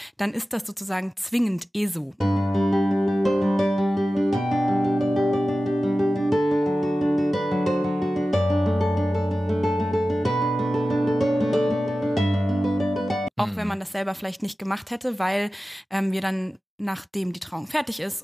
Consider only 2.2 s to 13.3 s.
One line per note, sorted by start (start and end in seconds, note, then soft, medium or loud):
2.20 4.28 G2 medium
2.20 3.20 B4 loud
2.36 2.90 D4 medium
2.54 3.40 G3 medium
2.72 3.06 G4 medium
2.91 3.24 D4 medium
3.08 3.58 G4 medium
3.25 4.15 D4 medium
3.25 3.58 C5 loud
3.42 3.77 G3 medium
3.59 3.96 G4 medium
3.59 4.30 D5 loud
3.78 4.34 G3 medium
3.97 4.34 G4 medium
4.16 4.34 D4 medium
4.33 6.32 B2 medium
4.33 5.00 G5 loud
4.51 5.47 D4 medium
4.68 5.69 G3 medium
4.84 5.15 G4 medium
5.01 5.32 D5 medium
5.16 5.65 G4 medium
5.33 6.35 D5 medium
5.48 6.14 D4 medium
5.66 5.98 G4 medium
5.83 6.35 G3 medium
5.99 6.31 G4 medium
6.16 6.31 D4 medium
6.32 8.24 D3 medium
6.32 7.29 A4 loud
6.51 7.00 D4 medium
6.66 7.50 F#3 medium
6.83 7.17 F#4 medium
7.01 7.33 D4 medium
7.18 7.33 F#4 medium
7.33 8.15 D4 medium
7.33 7.64 B4 loud
7.51 7.83 F#3 medium
7.66 8.00 F#4 medium
7.66 8.27 C5 loud
7.84 8.31 F#3 medium
8.02 8.32 F#4 medium
8.16 8.31 D4 medium
8.33 10.22 F#2 medium
8.33 9.90 D5 loud
8.50 8.96 D4 medium
8.66 9.48 A3 medium
8.81 9.13 A4 medium
8.97 9.30 D4 medium
9.15 9.62 A4 medium
9.31 10.09 D4 medium
9.49 9.78 A3 medium
9.63 9.92 A4 medium
9.80 10.26 A3 medium
9.93 10.25 A4 medium
10.10 10.25 D4 medium
10.25 12.12 B2 medium
10.25 11.18 B4 loud
10.42 10.89 D4 medium
10.59 11.39 A3 medium
10.74 11.06 A4 medium
10.90 11.21 D4 medium
11.07 11.52 A4 medium
11.21 12.01 D4 medium
11.21 11.51 C#5 loud
11.40 11.69 A3 medium
11.53 11.87 A4 medium
11.53 12.13 D5 loud
11.70 12.17 A3 medium
11.88 12.18 A4 medium
12.02 12.17 D4 medium
12.17 13.28 G2 medium
12.17 13.08 E5 loud
12.34 13.26 D4 medium
12.49 13.10 B3 medium
12.64 12.80 B4 medium
12.80 12.96 D5 medium
12.96 13.10 B4 medium
13.10 13.28 D5 medium
13.10 13.28 F#5 loud